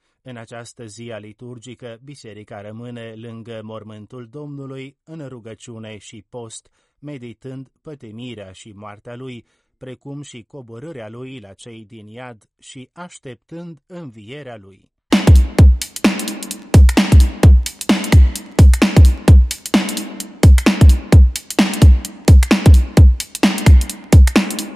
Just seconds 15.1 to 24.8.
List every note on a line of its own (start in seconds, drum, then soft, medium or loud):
15.12 snare loud
15.27 kick loud
15.27 closed hi-hat medium
15.35 open hi-hat medium
15.59 kick loud
15.59 closed hi-hat medium
15.82 open hi-hat loud
15.96 closed hi-hat medium
16.04 snare loud
16.19 closed hi-hat medium
16.28 open hi-hat medium
16.43 closed hi-hat soft
16.51 closed hi-hat medium
16.74 kick loud
16.74 open hi-hat loud
16.89 finger snap soft
16.89 closed hi-hat medium
16.97 snare loud
17.12 kick medium
17.12 closed hi-hat medium
17.20 open hi-hat medium
17.43 kick loud
17.43 closed hi-hat medium
17.66 open hi-hat loud
17.81 closed hi-hat medium
17.89 snare loud
18.04 closed hi-hat medium
18.12 finger snap medium
18.12 kick medium
18.12 open hi-hat medium
18.35 closed hi-hat medium
18.59 kick loud
18.59 open hi-hat loud
18.73 finger snap soft
18.73 closed hi-hat medium
18.82 snare loud
18.96 kick loud
18.96 closed hi-hat medium
19.05 open hi-hat medium
19.28 kick loud
19.28 closed hi-hat medium
19.51 open hi-hat loud
19.66 closed hi-hat medium
19.74 snare loud
19.89 closed hi-hat medium
19.97 open hi-hat medium
20.20 closed hi-hat medium
20.43 kick loud
20.43 open hi-hat loud
20.58 finger snap soft
20.58 closed hi-hat medium
20.66 snare loud
20.81 kick medium
20.81 closed hi-hat medium
20.89 open hi-hat medium
21.12 kick loud
21.12 closed hi-hat medium
21.36 open hi-hat loud
21.50 closed hi-hat medium
21.59 snare loud
21.74 closed hi-hat medium
21.82 kick medium
21.82 open hi-hat medium
22.05 closed hi-hat medium
22.28 kick medium
22.28 open hi-hat loud
22.43 finger snap soft
22.43 closed hi-hat medium
22.51 snare loud
22.66 kick loud
22.66 closed hi-hat medium
22.74 open hi-hat loud
22.97 kick loud
22.97 closed hi-hat medium
23.20 open hi-hat loud
23.35 closed hi-hat medium
23.43 snare loud
23.58 closed hi-hat medium
23.66 finger snap medium
23.66 kick medium
23.66 open hi-hat loud
23.81 closed hi-hat soft
23.89 closed hi-hat medium
24.12 kick loud
24.12 open hi-hat loud
24.27 finger snap soft
24.27 closed hi-hat medium
24.36 snare loud
24.51 closed hi-hat medium
24.59 open hi-hat loud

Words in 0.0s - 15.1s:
În această zi a liturgică, biserica rămâne lângă mormântul Domnului în rugăciune și post, meditând pătimirea și moartea lui, precum și coborârea lui la cei din iad și așteptând învierea lui.